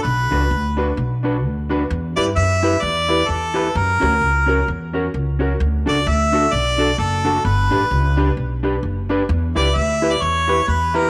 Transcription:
X:1
M:4/4
L:1/16
Q:"Swing" 1/4=130
K:Edor
V:1 name="Harmonica"
B8 z8 | z2 d2 e4 d4 A4 | ^A8 z8 | z2 d2 e4 d4 A4 |
B8 z8 | z2 d2 e3 d c4 B2 ^A2 |]
V:2 name="Upright piano"
z2 [DFB]2 z2 [DFB]2 z2 [DFB]2 [FB]2 [DFB]2 | z2 [EGB]2 z2 [EGB]2 z2 [EGB]2 z2 [EGB]2 | z2 [CF^A]2 z2 [CFA]2 z2 [CFA]2 [FA]2 [CFA]2 | z2 [DFA]2 [FA]2 [DFA]2 z2 [DFA]2 z2 [DFA]2 |
z2 [DGB]2 z2 [DGB]2 z2 [DGB]2 [GB]2 [DGB]2 | z2 [EGB]2 [GB]2 [EGB]2 z2 [EGB]2 z2 [EGB]2 |]
V:3 name="Clean electric guitar"
z2 [DFB]2 z2 [DFB]2 z2 [DFB]2 z2 [DFB]2 | z2 [EGB]2 z2 [EGB]2 z2 [EGB]2 z2 [EGB]2 | z2 [CF^A]2 z2 [CFA]2 z2 [CFA]2 z2 [CFA]2 | z2 [DFA]2 z2 [DFA]2 z2 [DFA]2 z2 [DFA]2 |
z2 [DGB]2 z2 [DGB]2 z2 [DGB]2 z2 [DGB]2 | z2 [EGB]2 z2 [EGB]2 z2 [EGB]2 z2 [EGB]2 |]
V:4 name="Upright bass" clef=bass
B,,,2 C,,2 D,,4 B,,,4 D,,4 | E,,2 G,,2 F,,4 E,,4 E,,4 | F,,2 D,,2 C,,4 E,,4 C,,4 | D,,2 C,,2 D,,4 B,,,4 F,,,4 |
G,,,2 A,,,2 C,,4 B,,,4 F,,,4 | E,,2 C,,2 D,,4 E,,4 E,,4 |]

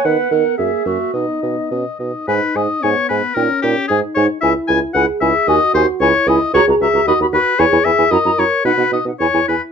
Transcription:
X:1
M:2/4
L:1/16
Q:1/4=113
K:B
V:1 name="Flute"
f4 e4 | d6 z2 | [K:G#m] g2 g2 g2 g2 | =g2 g2 ^g2 g2 |
g2 g2 g2 g2 | g2 g2 g2 g2 | [K:B] a a a a b b b z | g g g g a a a z |
f f f f g g g z |]
V:2 name="Oboe"
f2 f2 e2 e2 | d2 d2 d2 d2 | [K:G#m] B2 d2 c2 B2 | A2 =G2 ^G2 c2 |
e2 g2 f2 e2 | d2 ^B2 c2 d2 | [K:B] c2 e2 d2 B2 | c2 e2 d2 c2 |
B2 d2 c2 B2 |]
V:3 name="Clarinet"
B2 A2 G2 F2 | D4 z4 | [K:G#m] D2 D2 D2 D2 | D2 D2 D2 D2 |
E2 E2 E2 E2 | F2 F2 E2 E2 | [K:B] F F F F F F F z | E E E E E E E z |
D D D D E E E z |]
V:4 name="French horn"
B,2 B,2 A,2 A,2 | B,2 B,2 C2 D2 | [K:G#m] D4 B,4 | C4 D4 |
E4 G4 | F4 E4 | [K:B] G4 F4 | G4 A4 |
F2 z2 E4 |]
V:5 name="Bassoon" clef=bass
D,2 D,2 F,,2 F,,2 | B,,2 B,,2 B,,2 B,,2 | [K:G#m] G,,2 G,,2 G,,2 G,,2 | A,,2 A,,2 G,,2 G,,2 |
C,,2 C,,2 C,,2 C,,2 | D,,2 D,,2 C,,2 C,,2 | [K:B] C,, C,, C,, C,, D,, D,, D,, z | E,, E,, E,, E,, F,, F,, F,, z |
B,, B,, B,, B,, E,, E,, E,, z |]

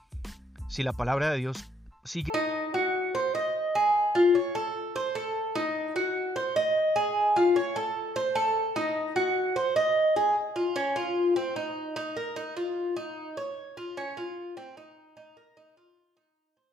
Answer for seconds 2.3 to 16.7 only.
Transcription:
X:1
M:4/4
L:1/8
Q:1/4=150
K:Ebdor
V:1 name="Cuban tres"
E2 G2 c e2 A- | A F ^c =A2 =c A2 | E2 G2 c e2 A- | A F ^c =A2 =c A2 |
E2 G2 c e2 A | z F D F2 C E2 | E B E F2 E2 d- | d F D F2 C E2 |
E B E F2 E2 c |]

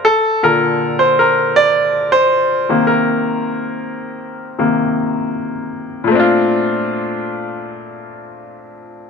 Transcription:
X:1
M:4/4
L:1/16
Q:1/4=79
K:Bb
V:1 name="Grand piano"
A2 B3 c B2 d3 c4 B- | B12 z4 | [B,,A,CDF]16 |]
V:2 name="Grand piano" clef=bass
z2 [B,,D,A]12 [C,E,B,]2 | z8 [C,E,B,]2 z6 | z16 |]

